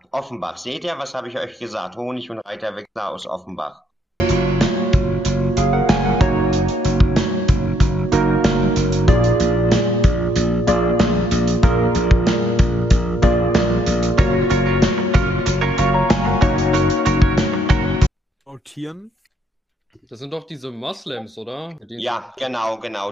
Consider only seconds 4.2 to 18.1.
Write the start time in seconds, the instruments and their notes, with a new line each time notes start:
Already playing: synth keys A#3 F4 F#4 C#5
4.29 slap bass F#1, closed hi-hat
4.61 snare, closed hi-hat
4.93 slap bass F#1, kick, closed hi-hat
5.25 slap bass F#1, closed hi-hat
5.57 slap bass F#1, synth keys G#4 F5, closed hi-hat
5.73 synth keys A#4 F#5
5.89 slap bass F#1, synth keys G#5, snare, closed hi-hat
6.05 synth keys A#4 F#5
6.20 slap bass F#1, synth keys A#3 D#4 F#4 C#5, kick, closed hi-hat
6.53 closed hi-hat
6.68 closed hi-hat
6.85 slap bass F#1, closed hi-hat
7.00 kick
7.16 snare, closed hi-hat
7.48 slap bass F#1, kick, closed hi-hat
7.80 slap bass F#1, kick, closed hi-hat
8.12 slap bass F#1, synth keys A#3 D#4 F#4 A#4, closed hi-hat
8.44 slap bass F#1, snare, closed hi-hat
8.76 slap bass F#1, closed hi-hat
8.92 closed hi-hat
9.08 slap bass A#1, synth keys A#2 A#3 F4 G#4 D5, kick, closed hi-hat
9.24 closed hi-hat
9.40 slap bass A#1, closed hi-hat
9.72 snare, closed hi-hat
10.04 slap bass A#1, kick, closed hi-hat
10.36 slap bass A#1, closed hi-hat
10.67 slap bass A#1, synth keys A#3 F4 G#4 D5, closed hi-hat
10.99 slap bass A#1, snare, closed hi-hat
11.31 slap bass A#1, closed hi-hat
11.47 closed hi-hat
11.63 slap bass A#1, synth keys A#2 A#3 F4 G#4 A#4, kick, closed hi-hat
11.95 slap bass A#1, closed hi-hat
12.11 kick
12.27 snare, closed hi-hat
12.59 slap bass A#1, kick, closed hi-hat
12.90 slap bass A#1, kick, closed hi-hat
13.22 slap bass A#1, synth keys A#3 F4 G#4 D5, kick, closed hi-hat
13.55 slap bass A#1, snare, closed hi-hat
13.86 slap bass A#1, closed hi-hat
14.03 closed hi-hat
14.18 slap bass F#1, synth keys A#3 F4 F#4 C#5, clean electric guitar C#4 F4 A#4 C#5, kick, closed hi-hat
14.34 muted clean electric guitar stroke
14.50 slap bass F#1, clean electric guitar C#4 F4 A#4 C#5, closed hi-hat
14.66 clean electric guitar C#4 F4 A#4 C#5
14.82 snare, closed hi-hat
14.98 muted clean electric guitar stroke
15.14 slap bass F#1, clean electric guitar C#4 F4 A#4 C#5, kick, closed hi-hat
15.30 muted clean electric guitar stroke
15.46 slap bass F#1, muted clean electric guitar stroke, closed hi-hat
15.61 clean electric guitar C#4 F4 A#4 C#5
15.77 slap bass F#1, clean electric guitar C#4 F4 A#4 C#5, synth keys F5 C#6, closed hi-hat
15.93 synth keys C#5 A#5, muted clean electric guitar stroke
16.09 slap bass F#1, synth keys G#5, muted clean electric guitar stroke, snare, closed hi-hat
16.25 synth keys A#4 F#5, muted clean electric guitar stroke
16.41 slap bass F#1, synth keys A#3 D#4 F#4 C#5, clean electric guitar C#4 F#4 A#4 C#5, kick, closed hi-hat
16.57 muted clean electric guitar stroke, closed hi-hat
16.73 clean electric guitar C#4 F#4 A#4 C#5, closed hi-hat
16.89 muted clean electric guitar stroke, closed hi-hat
17.05 slap bass F#1, clean electric guitar C#4 F#4 A#4 C#5, closed hi-hat
17.21 clean electric guitar C#4 F#4 A#4 C#5, kick
17.37 snare, closed hi-hat
17.53 muted clean electric guitar stroke
17.69 slap bass F#1, clean electric guitar C#4 F#4 A#4 C#5, kick, closed hi-hat
17.85 muted clean electric guitar stroke
18.01 slap bass F#1, muted clean electric guitar stroke, kick, closed hi-hat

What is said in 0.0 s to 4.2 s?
Offenbach. Seht ihr, was habe ich euch gesagt? Honig und Reiterwechsler aus Offenbach.